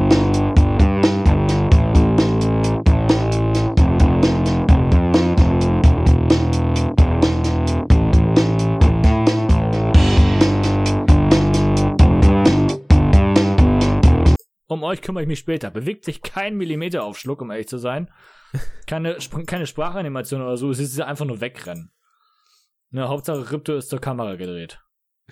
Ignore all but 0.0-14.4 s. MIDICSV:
0, 0, Header, 1, 3, 480
1, 0, Start_track
1, 0, Tempo, 458015
1, 1796, Time_signature, 9, 3, 24, 8
1, 8995, Tempo, 454201
1, 15099, End_track
2, 0, Start_track
2, 0, Title_t, "Picked electric bass"
2, 0, Program_c, 0, 34
2, 0, Note_on_c, 0, 31, 79
2, 491, Note_off_c, 0, 31, 0
2, 594, Note_on_c, 0, 31, 91
2, 801, Note_off_c, 0, 31, 0
2, 835, Note_on_c, 0, 43, 76
2, 1249, Note_off_c, 0, 43, 0
2, 1318, Note_on_c, 0, 31, 81
2, 1730, Note_off_c, 0, 31, 0
2, 1798, Note_on_c, 0, 33, 91
2, 2004, Note_off_c, 0, 33, 0
2, 2041, Note_on_c, 0, 33, 75
2, 2866, Note_off_c, 0, 33, 0
2, 3003, Note_on_c, 0, 33, 76
2, 3828, Note_off_c, 0, 33, 0
2, 3959, Note_on_c, 0, 29, 94
2, 4165, Note_off_c, 0, 29, 0
2, 4195, Note_on_c, 0, 29, 77
2, 4817, Note_off_c, 0, 29, 0
2, 4916, Note_on_c, 0, 29, 88
2, 5124, Note_off_c, 0, 29, 0
2, 5160, Note_on_c, 0, 41, 75
2, 5573, Note_off_c, 0, 41, 0
2, 5635, Note_on_c, 0, 29, 86
2, 6050, Note_off_c, 0, 29, 0
2, 6118, Note_on_c, 0, 28, 91
2, 6325, Note_off_c, 0, 28, 0
2, 6358, Note_on_c, 0, 28, 82
2, 7185, Note_off_c, 0, 28, 0
2, 7318, Note_on_c, 0, 28, 81
2, 8144, Note_off_c, 0, 28, 0
2, 8287, Note_on_c, 0, 33, 90
2, 8489, Note_off_c, 0, 33, 0
2, 8520, Note_on_c, 0, 33, 72
2, 9138, Note_off_c, 0, 33, 0
2, 9238, Note_on_c, 0, 33, 93
2, 9445, Note_off_c, 0, 33, 0
2, 9480, Note_on_c, 0, 45, 77
2, 9894, Note_off_c, 0, 45, 0
2, 9959, Note_on_c, 0, 33, 78
2, 10373, Note_off_c, 0, 33, 0
2, 10437, Note_on_c, 0, 31, 91
2, 10645, Note_off_c, 0, 31, 0
2, 10677, Note_on_c, 0, 31, 82
2, 11506, Note_off_c, 0, 31, 0
2, 11639, Note_on_c, 0, 31, 97
2, 12466, Note_off_c, 0, 31, 0
2, 12603, Note_on_c, 0, 29, 104
2, 12808, Note_off_c, 0, 29, 0
2, 12838, Note_on_c, 0, 43, 83
2, 13092, Note_on_c, 0, 31, 87
2, 13108, Note_off_c, 0, 43, 0
2, 13293, Note_off_c, 0, 31, 0
2, 13565, Note_on_c, 0, 31, 89
2, 13768, Note_off_c, 0, 31, 0
2, 13802, Note_on_c, 0, 43, 87
2, 14212, Note_off_c, 0, 43, 0
2, 14277, Note_on_c, 0, 31, 94
2, 14689, Note_off_c, 0, 31, 0
2, 14759, Note_on_c, 0, 28, 99
2, 14964, Note_off_c, 0, 28, 0
2, 14998, Note_on_c, 0, 28, 83
2, 15099, Note_off_c, 0, 28, 0
2, 15099, End_track
3, 0, Start_track
3, 0, Title_t, "Drums"
3, 108, Note_on_c, 9, 42, 69
3, 115, Note_on_c, 9, 38, 96
3, 213, Note_off_c, 9, 42, 0
3, 219, Note_off_c, 9, 38, 0
3, 353, Note_on_c, 9, 42, 58
3, 458, Note_off_c, 9, 42, 0
3, 593, Note_on_c, 9, 36, 100
3, 598, Note_on_c, 9, 42, 71
3, 697, Note_off_c, 9, 36, 0
3, 703, Note_off_c, 9, 42, 0
3, 833, Note_on_c, 9, 36, 68
3, 835, Note_on_c, 9, 42, 51
3, 938, Note_off_c, 9, 36, 0
3, 940, Note_off_c, 9, 42, 0
3, 1079, Note_on_c, 9, 42, 75
3, 1085, Note_on_c, 9, 38, 99
3, 1184, Note_off_c, 9, 42, 0
3, 1190, Note_off_c, 9, 38, 0
3, 1316, Note_on_c, 9, 36, 65
3, 1316, Note_on_c, 9, 42, 55
3, 1420, Note_off_c, 9, 36, 0
3, 1421, Note_off_c, 9, 42, 0
3, 1555, Note_on_c, 9, 42, 56
3, 1562, Note_on_c, 9, 38, 32
3, 1660, Note_off_c, 9, 42, 0
3, 1666, Note_off_c, 9, 38, 0
3, 1797, Note_on_c, 9, 42, 75
3, 1798, Note_on_c, 9, 36, 100
3, 1901, Note_off_c, 9, 42, 0
3, 1902, Note_off_c, 9, 36, 0
3, 2040, Note_on_c, 9, 36, 70
3, 2043, Note_on_c, 9, 42, 59
3, 2145, Note_off_c, 9, 36, 0
3, 2148, Note_off_c, 9, 42, 0
3, 2283, Note_on_c, 9, 42, 75
3, 2289, Note_on_c, 9, 38, 98
3, 2388, Note_off_c, 9, 42, 0
3, 2394, Note_off_c, 9, 38, 0
3, 2525, Note_on_c, 9, 42, 61
3, 2629, Note_off_c, 9, 42, 0
3, 2765, Note_on_c, 9, 42, 84
3, 2870, Note_off_c, 9, 42, 0
3, 3001, Note_on_c, 9, 36, 72
3, 3003, Note_on_c, 9, 42, 60
3, 3106, Note_off_c, 9, 36, 0
3, 3107, Note_off_c, 9, 42, 0
3, 3238, Note_on_c, 9, 42, 81
3, 3245, Note_on_c, 9, 38, 101
3, 3343, Note_off_c, 9, 42, 0
3, 3349, Note_off_c, 9, 38, 0
3, 3477, Note_on_c, 9, 42, 60
3, 3582, Note_off_c, 9, 42, 0
3, 3716, Note_on_c, 9, 42, 57
3, 3722, Note_on_c, 9, 38, 32
3, 3821, Note_off_c, 9, 42, 0
3, 3827, Note_off_c, 9, 38, 0
3, 3954, Note_on_c, 9, 42, 75
3, 3956, Note_on_c, 9, 36, 94
3, 4059, Note_off_c, 9, 42, 0
3, 4060, Note_off_c, 9, 36, 0
3, 4187, Note_on_c, 9, 42, 55
3, 4195, Note_on_c, 9, 36, 67
3, 4292, Note_off_c, 9, 42, 0
3, 4300, Note_off_c, 9, 36, 0
3, 4429, Note_on_c, 9, 42, 72
3, 4435, Note_on_c, 9, 38, 93
3, 4534, Note_off_c, 9, 42, 0
3, 4540, Note_off_c, 9, 38, 0
3, 4670, Note_on_c, 9, 42, 56
3, 4676, Note_on_c, 9, 38, 34
3, 4775, Note_off_c, 9, 42, 0
3, 4781, Note_off_c, 9, 38, 0
3, 4912, Note_on_c, 9, 42, 76
3, 4913, Note_on_c, 9, 36, 108
3, 5017, Note_off_c, 9, 42, 0
3, 5018, Note_off_c, 9, 36, 0
3, 5153, Note_on_c, 9, 42, 53
3, 5156, Note_on_c, 9, 36, 71
3, 5257, Note_off_c, 9, 42, 0
3, 5260, Note_off_c, 9, 36, 0
3, 5385, Note_on_c, 9, 42, 74
3, 5391, Note_on_c, 9, 38, 106
3, 5490, Note_off_c, 9, 42, 0
3, 5496, Note_off_c, 9, 38, 0
3, 5632, Note_on_c, 9, 42, 57
3, 5635, Note_on_c, 9, 36, 67
3, 5639, Note_on_c, 9, 38, 33
3, 5737, Note_off_c, 9, 42, 0
3, 5740, Note_off_c, 9, 36, 0
3, 5743, Note_off_c, 9, 38, 0
3, 5880, Note_on_c, 9, 42, 54
3, 5985, Note_off_c, 9, 42, 0
3, 6118, Note_on_c, 9, 36, 99
3, 6118, Note_on_c, 9, 42, 79
3, 6222, Note_off_c, 9, 36, 0
3, 6223, Note_off_c, 9, 42, 0
3, 6357, Note_on_c, 9, 36, 70
3, 6358, Note_on_c, 9, 42, 60
3, 6461, Note_off_c, 9, 36, 0
3, 6463, Note_off_c, 9, 42, 0
3, 6602, Note_on_c, 9, 42, 72
3, 6608, Note_on_c, 9, 38, 95
3, 6707, Note_off_c, 9, 42, 0
3, 6713, Note_off_c, 9, 38, 0
3, 6842, Note_on_c, 9, 42, 66
3, 6947, Note_off_c, 9, 42, 0
3, 7082, Note_on_c, 9, 42, 85
3, 7186, Note_off_c, 9, 42, 0
3, 7318, Note_on_c, 9, 42, 59
3, 7320, Note_on_c, 9, 36, 72
3, 7423, Note_off_c, 9, 42, 0
3, 7425, Note_off_c, 9, 36, 0
3, 7569, Note_on_c, 9, 42, 78
3, 7575, Note_on_c, 9, 38, 100
3, 7674, Note_off_c, 9, 42, 0
3, 7680, Note_off_c, 9, 38, 0
3, 7799, Note_on_c, 9, 42, 55
3, 7805, Note_on_c, 9, 38, 30
3, 7904, Note_off_c, 9, 42, 0
3, 7910, Note_off_c, 9, 38, 0
3, 8040, Note_on_c, 9, 42, 60
3, 8145, Note_off_c, 9, 42, 0
3, 8280, Note_on_c, 9, 36, 103
3, 8281, Note_on_c, 9, 42, 73
3, 8385, Note_off_c, 9, 36, 0
3, 8386, Note_off_c, 9, 42, 0
3, 8520, Note_on_c, 9, 36, 67
3, 8522, Note_on_c, 9, 42, 56
3, 8625, Note_off_c, 9, 36, 0
3, 8626, Note_off_c, 9, 42, 0
3, 8761, Note_on_c, 9, 42, 73
3, 8767, Note_on_c, 9, 38, 93
3, 8866, Note_off_c, 9, 42, 0
3, 8872, Note_off_c, 9, 38, 0
3, 9000, Note_on_c, 9, 42, 58
3, 9106, Note_off_c, 9, 42, 0
3, 9238, Note_on_c, 9, 36, 103
3, 9238, Note_on_c, 9, 42, 78
3, 9343, Note_off_c, 9, 36, 0
3, 9344, Note_off_c, 9, 42, 0
3, 9474, Note_on_c, 9, 42, 57
3, 9477, Note_on_c, 9, 36, 72
3, 9480, Note_on_c, 9, 38, 31
3, 9579, Note_off_c, 9, 42, 0
3, 9583, Note_off_c, 9, 36, 0
3, 9586, Note_off_c, 9, 38, 0
3, 9716, Note_on_c, 9, 42, 74
3, 9722, Note_on_c, 9, 38, 106
3, 9822, Note_off_c, 9, 42, 0
3, 9828, Note_off_c, 9, 38, 0
3, 9957, Note_on_c, 9, 36, 62
3, 9960, Note_on_c, 9, 42, 55
3, 10063, Note_off_c, 9, 36, 0
3, 10066, Note_off_c, 9, 42, 0
3, 10202, Note_on_c, 9, 42, 57
3, 10208, Note_on_c, 9, 38, 31
3, 10308, Note_off_c, 9, 42, 0
3, 10314, Note_off_c, 9, 38, 0
3, 10435, Note_on_c, 9, 36, 109
3, 10435, Note_on_c, 9, 49, 106
3, 10541, Note_off_c, 9, 36, 0
3, 10541, Note_off_c, 9, 49, 0
3, 10677, Note_on_c, 9, 36, 76
3, 10680, Note_on_c, 9, 42, 70
3, 10783, Note_off_c, 9, 36, 0
3, 10786, Note_off_c, 9, 42, 0
3, 10922, Note_on_c, 9, 42, 90
3, 10929, Note_on_c, 9, 38, 101
3, 11028, Note_off_c, 9, 42, 0
3, 11034, Note_off_c, 9, 38, 0
3, 11161, Note_on_c, 9, 42, 72
3, 11167, Note_on_c, 9, 38, 36
3, 11267, Note_off_c, 9, 42, 0
3, 11273, Note_off_c, 9, 38, 0
3, 11397, Note_on_c, 9, 42, 103
3, 11503, Note_off_c, 9, 42, 0
3, 11638, Note_on_c, 9, 36, 75
3, 11640, Note_on_c, 9, 42, 68
3, 11744, Note_off_c, 9, 36, 0
3, 11746, Note_off_c, 9, 42, 0
3, 11877, Note_on_c, 9, 42, 94
3, 11883, Note_on_c, 9, 38, 104
3, 11983, Note_off_c, 9, 42, 0
3, 11989, Note_off_c, 9, 38, 0
3, 12117, Note_on_c, 9, 42, 67
3, 12123, Note_on_c, 9, 38, 34
3, 12223, Note_off_c, 9, 42, 0
3, 12229, Note_off_c, 9, 38, 0
3, 12359, Note_on_c, 9, 42, 67
3, 12465, Note_off_c, 9, 42, 0
3, 12593, Note_on_c, 9, 42, 87
3, 12600, Note_on_c, 9, 36, 110
3, 12699, Note_off_c, 9, 42, 0
3, 12706, Note_off_c, 9, 36, 0
3, 12841, Note_on_c, 9, 36, 73
3, 12845, Note_on_c, 9, 42, 67
3, 12947, Note_off_c, 9, 36, 0
3, 12951, Note_off_c, 9, 42, 0
3, 13084, Note_on_c, 9, 42, 85
3, 13090, Note_on_c, 9, 38, 99
3, 13189, Note_off_c, 9, 42, 0
3, 13196, Note_off_c, 9, 38, 0
3, 13333, Note_on_c, 9, 42, 70
3, 13439, Note_off_c, 9, 42, 0
3, 13564, Note_on_c, 9, 36, 116
3, 13566, Note_on_c, 9, 42, 92
3, 13669, Note_off_c, 9, 36, 0
3, 13671, Note_off_c, 9, 42, 0
3, 13802, Note_on_c, 9, 36, 77
3, 13804, Note_on_c, 9, 42, 64
3, 13908, Note_off_c, 9, 36, 0
3, 13910, Note_off_c, 9, 42, 0
3, 14039, Note_on_c, 9, 42, 93
3, 14045, Note_on_c, 9, 38, 107
3, 14144, Note_off_c, 9, 42, 0
3, 14151, Note_off_c, 9, 38, 0
3, 14277, Note_on_c, 9, 42, 70
3, 14279, Note_on_c, 9, 36, 72
3, 14382, Note_off_c, 9, 42, 0
3, 14384, Note_off_c, 9, 36, 0
3, 14518, Note_on_c, 9, 42, 74
3, 14525, Note_on_c, 9, 38, 37
3, 14624, Note_off_c, 9, 42, 0
3, 14630, Note_off_c, 9, 38, 0
3, 14754, Note_on_c, 9, 42, 98
3, 14757, Note_on_c, 9, 36, 114
3, 14859, Note_off_c, 9, 42, 0
3, 14863, Note_off_c, 9, 36, 0
3, 14993, Note_on_c, 9, 42, 73
3, 14995, Note_on_c, 9, 36, 76
3, 15000, Note_on_c, 9, 38, 35
3, 15099, Note_off_c, 9, 36, 0
3, 15099, Note_off_c, 9, 38, 0
3, 15099, Note_off_c, 9, 42, 0
3, 15099, End_track
0, 0, End_of_file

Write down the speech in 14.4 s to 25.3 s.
Um euch kümmere ich mich später. Bewegt sich kein Millimeter auf Schluck, um ehrlich zu sein. Keine, Sp- keine Sprachanimation oder so, es ist einfach nur wegrennen. Ne, Hauptsache Ripto ist zur Kamera gedreht.